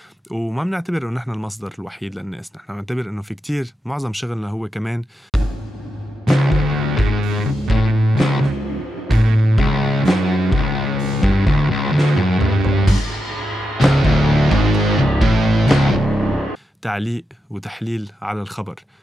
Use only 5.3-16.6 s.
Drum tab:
CC |----------------|----------------|x---x---x---x---|
HH |o---o---o---o---|o---o---o-------|----------------|
SD |----o-------oo--|----o-------o---|----o-------o---|
T1 |----------------|-------------o--|----------------|
T2 |----------------|--------------o-|----------------|
FT |----------------|---------------o|----------------|
BD |o----o-o--o-----|o-o---o--oo-----|o----o-o--o-----|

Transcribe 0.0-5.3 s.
وما بنعتبر إنه نحن المصدر الوحيد للناس. نحن بنعتبر إنه في كتير معظم شغلنا هو كمان